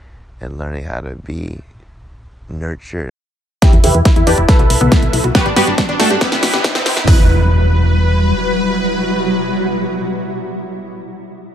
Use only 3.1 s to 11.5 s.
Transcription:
3.62 6.19 F#3 medium
3.62 3.72 E4 medium
3.62 3.71 E4 medium
3.62 6.19 F#4 medium
3.62 3.72 G4 medium
3.62 3.72 B4 medium
3.62 3.72 E5 loud
3.62 kick loud
3.62 snare soft
3.62 closed hi-hat medium
3.62 riser medium
3.73 3.80 E2 medium
3.73 3.83 E4 medium
3.73 closed hi-hat soft
3.84 3.91 E2 loud
3.84 3.93 E4 medium
3.84 3.93 G4 medium
3.84 3.90 A4 medium
3.84 3.93 B4 medium
3.84 3.93 E5 medium
3.84 open hi-hat loud
3.84 mid tom medium
3.94 4.02 E2 medium
3.94 4.04 E4 medium
3.94 3.98 B4 medium
3.94 closed hi-hat soft
4.05 4.15 E4 medium
4.05 4.11 E5 medium
4.05 kick loud
4.05 snare soft
4.05 closed hi-hat medium
4.16 4.23 E2 medium
4.16 4.26 E4 medium
4.16 4.25 E4 loud
4.16 closed hi-hat soft
4.27 4.34 E2 loud
4.27 4.37 D4 medium
4.27 4.36 E4 medium
4.27 4.37 G4 medium
4.27 4.37 B4 medium
4.27 4.37 D5 medium
4.27 open hi-hat medium
4.38 4.45 E1 medium
4.38 4.47 E4 medium
4.38 closed hi-hat soft
4.48 6.19 D3 medium
4.48 5.26 E4 medium
4.48 4.55 E4 medium
4.48 5.26 A4 medium
4.48 5.26 B4 medium
4.48 5.26 E5 loud
4.48 kick loud
4.48 snare medium
4.48 closed hi-hat medium
4.59 4.66 B1 medium
4.59 4.63 F#4 medium
4.59 closed hi-hat soft
4.70 4.77 B1 medium
4.70 4.76 B4 medium
4.70 open hi-hat loud
4.81 4.88 B1 loud
4.81 4.90 B3 loud
4.81 mid tom medium
4.92 5.01 B3 loud
4.92 kick loud
4.92 snare medium
4.92 closed hi-hat loud
5.02 5.09 B1 medium
5.02 closed hi-hat soft
5.13 5.20 B1 loud
5.13 5.19 E4 medium
5.13 open hi-hat medium
5.24 5.31 B1 medium
5.24 5.28 F#4 medium
5.24 closed hi-hat soft
5.35 5.44 B3 medium
5.35 5.44 F#4 medium
5.35 5.44 G4 medium
5.35 5.44 B4 loud
5.35 5.41 G5 medium
5.35 kick loud
5.35 snare medium
5.35 closed hi-hat loud
5.46 5.53 G1 medium
5.46 5.55 D4 medium
5.46 5.55 G4 loud
5.46 closed hi-hat soft
5.56 5.63 G1 loud
5.56 5.66 B3 medium
5.56 5.66 F#4 medium
5.56 5.66 G4 medium
5.56 5.65 G4 loud
5.56 5.66 B4 medium
5.56 snare medium
5.56 open hi-hat loud
5.67 5.74 G1 medium
5.67 5.77 D4 medium
5.67 closed hi-hat soft
5.78 5.88 D4 medium
5.78 5.84 B4 medium
5.78 kick loud
5.78 snare medium
5.78 closed hi-hat medium
5.89 5.96 G1 medium
5.89 5.99 D4 medium
5.89 5.92 D5 medium
5.89 closed hi-hat soft
6.00 6.07 G1 loud
6.00 6.09 A3 medium
6.00 6.09 D4 medium
6.00 6.09 F#4 medium
6.00 6.09 A4 medium
6.00 6.06 G5 medium
6.00 snare medium
6.00 open hi-hat medium
6.10 6.17 G2 medium
6.10 6.20 D4 medium
6.10 6.19 G4 loud
6.10 closed hi-hat soft
6.21 6.99 B3 medium
6.21 6.30 C4 loud
6.21 6.99 E4 medium
6.21 6.99 G4 medium
6.21 6.99 B4 loud
6.21 kick loud
6.21 snare medium
6.21 closed hi-hat medium
6.32 6.39 C2 medium
6.32 snare medium
6.32 closed hi-hat soft
6.43 6.50 C2 medium
6.43 6.49 F#4 medium
6.43 snare loud
6.43 open hi-hat loud
6.54 6.61 C2 loud
6.54 6.57 G4 medium
6.54 snare medium
6.54 closed hi-hat soft
6.64 6.70 C5 medium
6.64 kick loud
6.64 snare loud
6.64 closed hi-hat loud
6.75 6.82 C2 medium
6.75 6.84 C4 loud
6.75 snare medium
6.75 closed hi-hat soft
6.75 mid tom medium
6.86 6.93 C2 loud
6.86 6.95 C4 loud
6.86 snare loud
6.86 open hi-hat medium
6.97 7.04 C2 medium
6.97 snare medium
6.97 mid tom medium
7.07 8.33 E2 loud
7.07 11.00 B2 medium
7.07 11.00 F#3 medium
7.07 11.00 G3 medium
7.07 7.28 E4 medium
7.07 11.00 E4 medium
7.07 11.00 F#4 medium
7.07 11.00 B4 loud
7.07 kick loud
7.07 floor tom loud
7.07 open hi-hat medium
7.07 impact medium

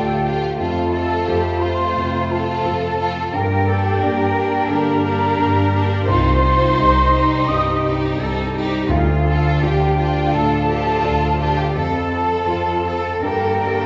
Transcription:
0.00 0.51 D2 medium
0.00 0.32 A2 soft
0.00 0.24 A3 medium
0.00 0.62 A3 soft
0.00 3.18 A3 medium
0.00 0.24 D4 medium
0.00 0.24 F4 soft
0.00 0.62 F4 soft
0.00 3.18 F4 medium
0.00 0.60 G4 medium
0.00 0.26 A4 medium
0.00 0.61 D5 soft
0.00 0.60 G5 medium
0.25 0.57 A3 medium
0.25 0.59 D4 medium
0.25 0.59 F4 medium
0.25 0.59 G4 medium
0.58 1.26 F2 medium
0.58 1.20 F2 medium
0.58 0.91 A3 soft
0.58 0.91 C4 soft
0.58 0.91 F4 medium
0.58 0.93 F4 medium
0.58 1.60 A4 medium
0.58 1.60 A5 medium
0.92 1.60 A3 medium
0.92 1.60 C4 soft
0.92 1.60 F4 medium
0.92 1.29 A4 medium
1.28 1.88 F2 medium
1.28 1.93 A3 soft
1.28 1.93 F4 soft
1.28 1.62 G4 medium
1.28 1.93 C5 soft
1.61 2.29 A3 medium
1.61 2.28 C4 medium
1.61 2.29 F4 medium
1.61 2.66 F4 medium
1.61 2.31 C5 medium
1.61 2.30 C6 medium
1.96 2.58 F2 medium
1.96 3.07 C3 soft
2.30 2.98 A3 medium
2.30 2.98 C4 medium
2.30 2.99 F4 medium
2.30 3.33 A4 medium
2.30 3.34 A5 medium
2.65 3.26 F2 medium
2.65 3.30 A3 soft
2.65 3.30 F4 soft
2.65 3.34 A4 medium
2.65 3.30 C5 soft
2.99 3.33 A3 medium
2.99 3.33 C4 medium
2.99 3.33 F4 medium
3.33 4.00 G2 medium
3.33 3.94 G2 medium
3.33 6.04 A#3 medium
3.33 6.04 D4 medium
3.33 4.70 G4 medium
3.33 3.68 A#4 medium
3.33 4.67 G5 medium
3.67 4.35 A#3 medium
3.67 4.35 D4 medium
3.67 4.03 A4 medium
4.02 4.62 G2 medium
4.02 4.66 A#3 medium
4.02 4.66 D4 soft
4.02 4.67 G4 medium
4.02 4.69 A#4 medium
4.36 5.02 A#3 medium
4.36 5.03 D4 medium
4.69 5.30 G2 medium
4.69 5.80 D3 medium
4.69 5.05 G4 medium
4.69 6.05 A#4 medium
4.69 5.80 A#5 loud
5.03 5.71 A#3 medium
5.03 5.72 D4 medium
5.03 6.07 G4 medium
5.38 6.00 G2 medium
5.38 6.05 A#3 soft
5.38 6.04 D4 soft
5.38 6.05 G4 medium
5.74 6.08 A#3 medium
5.74 6.08 D4 medium
6.07 6.76 C2 medium
6.07 6.71 C2 medium
6.07 6.43 G3 medium
6.07 8.86 G3 medium
6.07 6.43 C4 medium
6.07 6.43 D#4 medium
6.07 8.86 D#4 medium
6.07 6.79 F4 medium
6.07 7.48 C5 medium
6.07 7.45 C6 loud
6.44 7.12 G3 medium
6.44 7.13 C4 soft
6.44 7.12 D#4 medium
6.79 7.40 C2 medium
6.79 7.49 D#4 medium
6.79 7.45 D#4 medium
6.79 7.45 G4 medium
7.13 7.83 G3 medium
7.13 7.83 C4 medium
7.13 7.82 D#4 medium
7.48 8.11 C2 medium
7.48 8.61 G2 medium
7.48 8.19 G4 medium
7.48 7.84 D#5 medium
7.48 7.83 D#6 medium
7.84 8.54 G3 medium
7.84 8.54 C4 medium
7.84 8.53 D#4 medium
8.18 8.82 C2 medium
8.18 8.85 D#4 soft
8.18 8.85 G4 soft
8.18 8.55 A4 medium
8.55 8.90 G3 medium
8.55 8.90 C4 medium
8.55 8.89 D#4 medium
8.55 8.90 G4 medium
8.89 9.59 D2 medium
8.89 9.54 D2 medium
8.89 13.19 F3 medium
8.89 11.58 D4 medium
8.89 9.58 F4 medium
8.89 9.26 F4 medium
8.89 9.57 F5 medium
9.26 9.97 D4 medium
9.26 9.97 F4 medium
9.26 9.62 A4 medium
9.62 10.26 D2 medium
9.62 10.30 D4 soft
9.62 10.31 F4 medium
9.62 10.34 G4 medium
9.62 9.99 G4 medium
9.62 10.34 G5 medium
9.98 10.68 D4 medium
9.98 10.68 F4 medium
9.98 10.33 F4 medium
9.98 10.68 F4 medium
10.33 10.96 D2 medium
10.33 11.47 A2 medium
10.33 11.57 A4 medium
10.33 10.69 A4 medium
10.33 11.57 A5 loud
10.69 11.39 D4 medium
10.69 11.38 F4 medium
10.69 11.39 F4 medium
10.69 11.04 G4 medium
11.04 11.67 D2 medium
11.04 11.72 D4 soft
11.04 11.72 F4 soft
11.04 11.40 F4 medium
11.39 11.76 D4 medium
11.39 11.75 F4 medium
11.39 11.75 G4 medium
11.57 11.75 G4 medium
11.57 11.75 G5 medium
11.74 12.39 F2 medium
11.74 12.46 F2 medium
11.74 13.19 C4 medium
11.74 12.12 C4 medium
11.74 12.12 F4 soft
11.74 13.23 A4 medium
11.74 12.48 A4 medium
11.74 12.11 A4 medium
11.74 13.19 A5 medium
12.13 12.85 C4 soft
12.13 12.85 F4 soft
12.13 12.84 A4 medium
12.48 13.14 F2 medium
12.48 13.19 F4 soft
12.48 12.85 F4 medium
12.48 13.19 A4 medium
12.85 13.23 C4 medium
12.85 13.23 F4 soft
12.85 13.22 A4 soft
12.85 13.23 A4 medium
13.22 13.85 G2 medium
13.22 13.85 D3 medium
13.22 13.85 A#3 medium
13.22 13.61 A#3 medium
13.22 13.60 D4 medium
13.22 13.85 G4 medium
13.22 13.60 A4 soft
13.22 13.85 A#4 medium
13.22 13.85 G5 medium
13.61 13.85 A#3 medium
13.61 13.85 D4 medium
13.61 13.85 A4 medium

